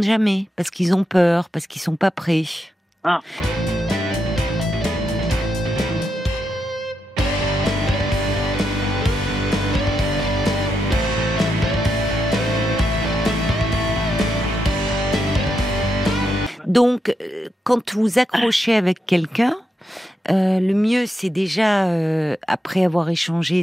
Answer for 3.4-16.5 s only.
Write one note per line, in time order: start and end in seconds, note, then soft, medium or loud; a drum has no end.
3.43 3.55 A1 medium
3.43 3.54 A2 medium
3.43 3.55 E3 loud
3.43 3.87 C5 medium
3.43 kick medium
3.43 closed hi-hat medium
3.55 3.66 A1 medium
3.55 3.65 A2 medium
3.55 3.66 E3 medium
3.67 3.89 A1 medium
3.67 3.86 A2 medium
3.67 3.86 E3 medium
3.67 closed hi-hat soft
3.89 4.12 G2 medium
3.89 4.13 G3 medium
3.89 4.14 D4 medium
3.89 4.14 G4 loud
3.89 4.11 E5 loud
3.89 snare loud
3.89 closed hi-hat medium
4.11 4.25 A1 medium
4.11 4.25 A2 medium
4.11 4.26 E3 medium
4.11 4.34 D5 loud
4.11 closed hi-hat medium
4.26 4.37 A1 medium
4.26 4.37 A2 medium
4.26 4.38 E3 medium
4.36 4.48 C2 medium
4.36 4.49 C3 medium
4.36 4.49 G3 medium
4.36 4.61 C5 medium
4.36 kick loud
4.36 closed hi-hat medium
4.48 4.71 A1 medium
4.48 4.68 A2 medium
4.48 4.68 E3 medium
4.60 4.81 E5 loud
4.60 closed hi-hat medium
4.72 4.83 A1 medium
4.72 4.84 A2 medium
4.72 4.83 E3 medium
4.82 4.95 E2 medium
4.82 4.96 E3 medium
4.82 4.96 B3 loud
4.82 5.32 D5 loud
4.82 snare loud
4.82 closed hi-hat medium
4.95 5.07 A1 medium
4.95 5.07 A2 medium
4.95 5.08 E3 medium
5.07 5.18 A1 medium
5.07 5.19 A2 medium
5.07 5.20 E3 medium
5.07 closed hi-hat medium
5.18 5.30 A1 medium
5.18 5.30 A2 medium
5.18 5.32 E3 medium
5.18 snare soft
5.30 5.41 A1 loud
5.30 5.42 A2 medium
5.30 5.42 E3 loud
5.30 6.90 C5 medium
5.30 kick medium
5.30 closed hi-hat medium
5.41 5.64 A1 medium
5.41 5.62 A2 medium
5.41 5.62 E3 medium
5.55 closed hi-hat medium
5.66 5.76 A1 medium
5.66 5.76 A2 soft
5.66 5.77 E3 medium
5.77 5.88 C2 medium
5.77 5.89 C3 medium
5.77 5.89 G3 loud
5.77 snare loud
5.77 closed hi-hat medium
5.89 6.00 A1 medium
5.89 6.01 A2 medium
5.89 6.02 E3 medium
6.02 muted distorted electric guitar stroke medium
6.02 closed hi-hat medium
6.25 kick loud
6.25 crash medium
7.18 7.39 G1 medium
7.18 7.40 G2 medium
7.18 7.40 D3 loud
7.18 7.41 G3 loud
7.18 7.89 B3 loud
7.18 7.88 D4 loud
7.18 7.67 D5 medium
7.18 kick loud
7.18 crash loud
7.41 7.62 G1 medium
7.41 7.63 G2 medium
7.41 7.63 D3 loud
7.41 7.64 G3 loud
7.64 8.06 G1 medium
7.64 7.87 G2 medium
7.64 7.87 D3 loud
7.64 7.88 G3 loud
7.64 7.86 E5 loud
7.64 snare loud
7.64 open hi-hat medium
7.87 8.10 G2 medium
7.87 8.10 D3 medium
7.87 8.11 G3 medium
7.87 8.58 B3 medium
7.87 8.57 D4 medium
7.87 8.54 D5 loud
7.87 kick loud
7.92 8.57 G2 medium
8.00 kick medium
8.11 8.32 G1 medium
8.11 8.33 G2 loud
8.11 8.34 D3 medium
8.11 8.35 G3 medium
8.11 kick medium
8.11 open hi-hat medium
8.34 8.56 G1 medium
8.34 8.56 G2 medium
8.34 8.56 D3 medium
8.34 8.57 G3 loud
8.55 8.79 G2 loud
8.55 8.80 D3 loud
8.55 8.80 G3 loud
8.55 9.01 B4 medium
8.55 open hi-hat medium
8.60 9.00 G1 medium
8.60 9.06 B3 medium
8.60 9.06 D4 medium
8.60 snare loud
8.80 9.02 G2 medium
8.80 9.03 D3 medium
8.80 9.03 G3 loud
9.03 9.26 G1 loud
9.03 9.26 G2 medium
9.03 9.27 D3 loud
9.03 9.27 G3 loud
9.03 9.70 B4 medium
9.03 kick loud
9.03 open hi-hat medium
9.08 9.75 B3 loud
9.08 9.74 D4 loud
9.27 9.50 G1 medium
9.27 9.50 G2 medium
9.27 9.50 D3 loud
9.27 9.51 G3 loud
9.51 9.73 G1 loud
9.51 9.73 G2 loud
9.51 9.73 D3 loud
9.51 9.74 G3 medium
9.51 snare loud
9.51 open hi-hat medium
9.73 9.96 G1 medium
9.73 9.97 G2 medium
9.73 9.98 D3 medium
9.73 9.98 G3 loud
9.73 10.45 B3 loud
9.73 10.44 D4 medium
9.73 10.18 D5 medium
9.73 kick loud
9.79 10.43 G2 medium
9.79 10.45 D3 medium
9.87 kick medium
9.98 10.19 G1 medium
9.98 10.21 G2 medium
9.98 10.22 D3 medium
9.98 10.22 G3 loud
9.98 kick loud
9.98 open hi-hat medium
10.20 10.42 G1 loud
10.20 10.43 G2 medium
10.20 10.44 D3 medium
10.20 10.45 G3 loud
10.20 10.65 D5 loud
10.45 10.66 G1 medium
10.45 10.67 G2 loud
10.45 10.68 D3 loud
10.45 10.68 G3 loud
10.45 10.92 B3 medium
10.45 snare loud
10.45 open hi-hat medium
10.49 10.92 D4 medium
10.68 10.90 G1 medium
10.68 10.90 G2 medium
10.68 10.91 D3 loud
10.68 10.91 G3 medium
10.91 11.12 A1 loud
10.91 11.14 A2 medium
10.91 11.14 E3 loud
10.91 11.15 A3 loud
10.91 11.62 C4 loud
10.91 11.35 C5 medium
10.91 kick loud
10.91 crash loud
10.96 11.61 E4 loud
11.14 11.36 A1 loud
11.14 11.38 A2 medium
11.14 11.39 E3 medium
11.14 11.40 A3 loud
11.38 11.80 A1 medium
11.38 11.61 A2 medium
11.38 11.62 E3 loud
11.38 11.63 A3 loud
11.38 11.45 E5 loud
11.38 snare loud
11.38 open hi-hat medium
11.61 11.84 A2 medium
11.61 11.84 E3 medium
11.61 11.86 A3 loud
11.61 12.31 C4 medium
11.61 12.30 E4 loud
11.61 12.34 D5 loud
11.61 kick loud
11.74 kick medium
11.85 12.06 A1 loud
11.85 12.08 A2 medium
11.85 12.08 E3 loud
11.85 12.09 A3 medium
11.85 kick loud
11.85 open hi-hat medium
12.09 12.30 A1 medium
12.09 12.31 A2 medium
12.09 12.31 E3 medium
12.09 12.32 A3 medium
12.32 12.73 A1 medium
12.32 12.54 A2 medium
12.32 12.54 E3 loud
12.32 12.55 A3 loud
12.32 12.79 C4 loud
12.32 12.77 C5 medium
12.32 snare loud
12.32 open hi-hat medium
12.36 12.79 E4 loud
12.55 12.78 A2 medium
12.55 12.79 E3 loud
12.55 12.79 A3 loud
12.79 12.99 A1 loud
12.79 13.01 A2 loud
12.79 13.01 E3 loud
12.79 13.02 A3 loud
12.79 13.48 C4 loud
12.79 13.48 E4 loud
12.79 13.03 E5 medium
12.79 kick loud
12.79 open hi-hat medium
13.02 13.23 A1 medium
13.02 13.24 A2 loud
13.02 13.25 E3 medium
13.02 13.26 A3 medium
13.02 13.26 D5 medium
13.25 13.46 A1 loud
13.25 13.49 A2 medium
13.25 13.50 E3 loud
13.25 13.50 A3 loud
13.25 13.48 E5 loud
13.25 snare loud
13.25 open hi-hat medium
13.49 13.69 A1 loud
13.49 13.72 A2 medium
13.49 13.73 E3 medium
13.49 13.73 A3 medium
13.49 14.18 C4 medium
13.49 14.17 E4 loud
13.49 14.13 E5 medium
13.49 kick medium
13.61 kick medium
13.72 13.93 A1 medium
13.72 13.95 A2 medium
13.72 13.95 E3 medium
13.72 13.96 A3 medium
13.72 kick loud
13.72 open hi-hat medium
13.96 14.16 A1 medium
13.96 14.18 A2 medium
13.96 14.18 E3 medium
13.96 14.19 A3 medium
14.13 14.39 D5 medium
14.19 14.40 A1 medium
14.19 14.41 A2 medium
14.19 14.41 E3 medium
14.19 14.42 A3 loud
14.19 14.65 C4 medium
14.19 14.66 E4 medium
14.19 snare loud
14.19 open hi-hat medium
14.42 14.62 A1 medium
14.42 14.64 A2 medium
14.42 14.64 E3 medium
14.42 14.65 A3 loud
14.65 14.86 G1 medium
14.65 14.87 G2 loud
14.65 14.87 D3 loud
14.65 14.88 G3 loud
14.65 15.36 B3 loud
14.65 15.14 D5 medium
14.65 kick loud
14.65 crash loud
14.69 15.35 D4 loud
14.88 15.10 G1 medium
14.88 15.12 G2 loud
14.88 15.11 D3 medium
14.88 15.12 G3 loud
15.12 15.53 G1 medium
15.12 15.34 G2 medium
15.12 15.34 D3 medium
15.12 15.36 G3 loud
15.12 15.37 E5 loud
15.12 snare loud
15.12 open hi-hat medium
15.34 15.56 G2 medium
15.34 15.57 D3 medium
15.34 15.57 G3 loud
15.34 16.04 B3 medium
15.34 16.04 D4 medium
15.34 16.02 D5 loud
15.34 kick loud
15.39 16.04 G2 medium
15.47 kick medium
15.57 15.79 G1 medium
15.57 15.80 G2 medium
15.57 15.81 D3 medium
15.57 15.81 G3 loud
15.57 kick loud
15.57 open hi-hat medium
15.81 16.02 G1 medium
15.81 16.03 G2 medium
15.81 16.03 D3 medium
15.81 16.04 G3 medium
16.04 16.46 G1 medium
16.04 16.26 G2 loud
16.04 16.27 D3 loud
16.04 16.27 G3 loud
16.04 16.47 B3 medium
16.04 16.47 B4 loud
16.04 snare loud
16.04 open hi-hat medium
16.09 16.47 D4 medium
16.27 16.47 G2 medium
16.27 16.47 D3 loud
16.27 16.47 G3 loud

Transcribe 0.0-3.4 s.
jamais parce qu'ils ont peur, parce qu'ils sont pas prêts. Ah.